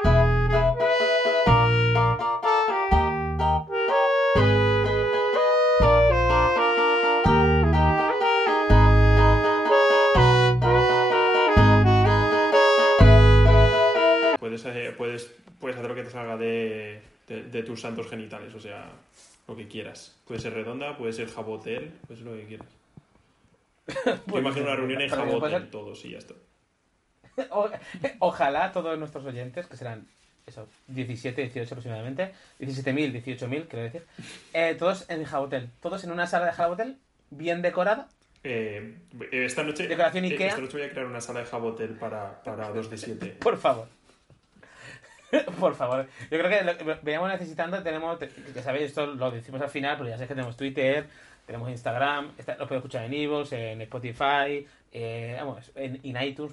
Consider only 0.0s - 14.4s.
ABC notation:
X:1
M:3/4
L:1/16
Q:"Swing" 1/4=125
K:G#m
V:1 name="Cavaquinho"
[EGBe]2 z2 [EGBe]2 [EGBe]2 [EGBe]2 [EGBe]2 | [^EA=d^e]2 z2 [EAde]2 [EAde]2 [EAde]2 [EAde]2 | [=GAd=g]2 z2 [GAdg]2 z2 [GAdg]2 z2 | [GBdg]2 z2 [GBdg]2 [GBdg]2 [GBdg]2 z2 |
[=DA=d^e]2 z2 [DAde]2 [DAde]2 [DAde]2 [DAde]2 | [=GAd=g]2 z2 [GAdg]2 [GAdg]2 [GAdg]2 [GAdg]2 | [DGBd]2 z2 [DGBd]2 [DGBd]2 [DGBd]2 [DGBd]2 | [K:B] [DBdf]2 z2 [DBdf]2 [DBdf]2 [DBdf]2 [DBdf]2 |
[DGBd]2 z2 [DGBd]2 [DGBd]2 [DGBd]2 [DGBd]2 | [EGBe]2 z2 [EGBe]2 [EGBe]2 [EGBe]2 [EGBe]2 |]
V:2 name="Trumpet"
G4 G2 B6 | A6 z2 =A2 =G2- | =G4 z2 A2 c4 | B4 B4 d4 |
=d2 ^B4 A6 | A3 G =G3 B A2 ^G2- | G8 c4 | [K:B] B4 B4 A3 G- |
G2 F2 G4 c4 | B4 B4 A3 z |]
V:3 name="Flugelhorn"
z12 | z12 | z6 =G2 A4 | G4 G4 B4 |
A2 ^E4 E6 | =G3 E D3 ^G =G2 D2- | D8 G4 | [K:B] F4 F4 F3 D- |
D2 D2 D4 G4 | G4 G4 E3 C |]
V:4 name="Upright bass" clef=bass
E,,,8 z4 | A,,,8 z4 | D,,8 z4 | G,,,8 z4 |
A,,,8 z4 | D,,8 z4 | G,,,8 z4 | [K:B] B,,,8 z4 |
G,,,8 z4 | G,,,8 z4 |]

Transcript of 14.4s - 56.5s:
Puedes, puedes, puedes hacer lo que te salga de, de, de tus santos genitales, o sea, lo que quieras. Puede ser redonda, puede ser jabotel, puede ser lo que quieras. Yo Pues, imagino una reunión en jabotel todos y ya está. O- ojalá todos nuestros oyentes, que serán eso, 17, 18 aproximadamente, 17.000, 18.000, quiero decir, eh, todos en Jabotel, todos en una sala de Jabotel, bien decorada. Eh, esta noche Decoración eh, Ikea. esta noche voy a crear una sala de jabotel para, para 2 de 7. Por favor. Por favor. Yo creo que lo- veníamos necesitando, tenemos, te- ya sabéis, esto lo decimos al final, pero ya sabéis que tenemos Twitter, tenemos Instagram, está- lo podéis escuchar en Evox, en Spotify, eh, vamos, en, en iTunes,